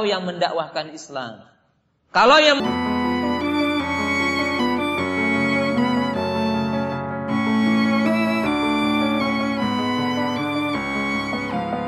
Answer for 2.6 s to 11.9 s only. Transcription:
X:1
M:6/8
L:1/16
Q:3/8=52
K:F#m
V:1 name="Violin"
_c'4 d'2 ^c'4 _c' d' | c'4 b2 a4 z2 | c'4 e'2 d'4 c'2 | b4 d'2 c'4 ^e2 |]
V:2 name="Cello"
_C4 D2 ^C4 _C D | C4 B,2 A,4 z2 | C4 E2 D4 C2 | B,4 D2 C4 ^E,2 |]
V:3 name="Grand piano" clef=bass
=F,, _A, =F, D F, D F,, A, F, D F, D | F,, A, C, C C, C F,, A, C, C C, C | A,, A, E, C E, C D,, A, A,, C A,, C | G,, G, D, D D, D C,, G, G,, B, G,, B, |]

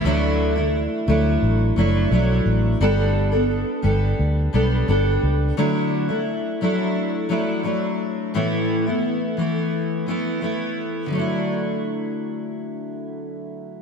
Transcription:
X:1
M:4/4
L:1/16
Q:1/4=87
K:D
V:1 name="Steel-string acoustic guitar"
[D,F,A,DE]3 [A,DE]3 [F,A,DE]4 [F,A,DE]2 [F,A,DE]4 | [G,B,DA]3 [B,DA]3 [G,B,DA]4 [G,B,DA]2 [G,B,DA]4 | [D,F,A,DE]3 [A,DE]3 [F,A,DE]4 [F,A,DE]2 [F,A,DE]4 | [A,,E,A,B,E]3 [A,B,E]3 [E,A,B,E]4 [E,A,B,E]2 [E,A,B,E]4 |
[D,F,A,DE]16 |]
V:2 name="Fingered electric bass" clef=bass
D,,4- D,, z D,,2 A,,,2 F,,,2 B,,,2 A,,,2 | G,,,4- G,,, z G,,,2 D,,2 B,,,2 G,,,2 C,,2 | z16 | z16 |
z16 |]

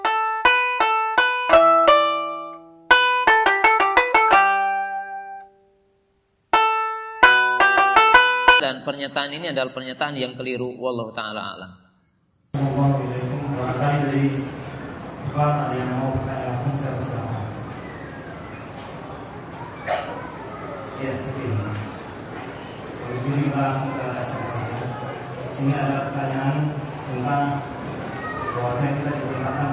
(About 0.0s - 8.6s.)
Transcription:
X:1
M:2/4
L:1/16
Q:1/4=84
K:none
V:1 name="Pipa"
A2 B2 A2 B2 | e2 d4 z2 | B2 A G A G B A | G6 z2 |
z4 A4 | B2 G G A B2 B |]
V:2 name="Pipa" clef=bass
z8 | E,8- | E,4 z4 | G,8- |
G,4 z4 | B,,8 |]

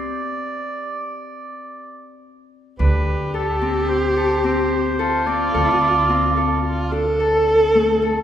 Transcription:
X:1
M:5/4
L:1/8
Q:1/4=109
K:Dm
V:1 name="Oboe"
d8 z2 | =B2 A2 c2 c3 d- | d4- d z4 z |]
V:2 name="Viola"
z8 z2 | G8 F2- | F4 F A4- A |]
V:3 name="Harp"
z8 z2 | D2 A C2 A C2 A C | A2 C A2 D A2 A, A |]
V:4 name="Upright bass" clef=bass
z8 z2 | D,,8- D,,2 | D,,8- D,,2 |]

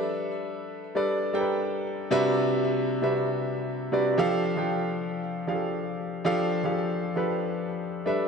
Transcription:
X:1
M:4/4
L:1/16
Q:1/4=116
K:Flyd
V:1 name="Grand piano"
[G,DABe]4 z3 [G,DABd]2 z [G,DA_B=Bg]4- [G,DA_B=Bg] z | [C,G,D^FBe]6 z [C,G,DFBe]6 z [C,G,DFBd]2 | [F,DGAf]2 z [F,DGAg]6 z [F,DG_A=Af]4- [F,DG_A=Af] z | [F,DGAf]2 z [F,DG_A=Af]3 z [F,DGAB]6 z [G,DABe]2 |]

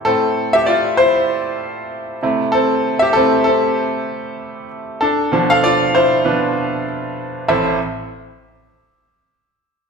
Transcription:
X:1
M:4/4
L:1/16
Q:"Swing 16ths" 1/4=97
K:Am
V:1 name="Grand piano"
A3 [Ge] [Fd]2 [Ec]8 z2 | [CA]3 [Ge] [CA]2 [CA]8 z2 | [DA]3 [Af] [Fd]2 [Ec]2 B4 z4 | [CEAe]2 z12 z2 |]
V:2 name="Grand piano" clef=bass
[A,,A,C]2 z12 [C,A,E]2 | z4 [C,A,E]2 z8 z2 | z2 [B,,F,D]6 [B,,F,D]2 z6 | A,,,2 z12 z2 |]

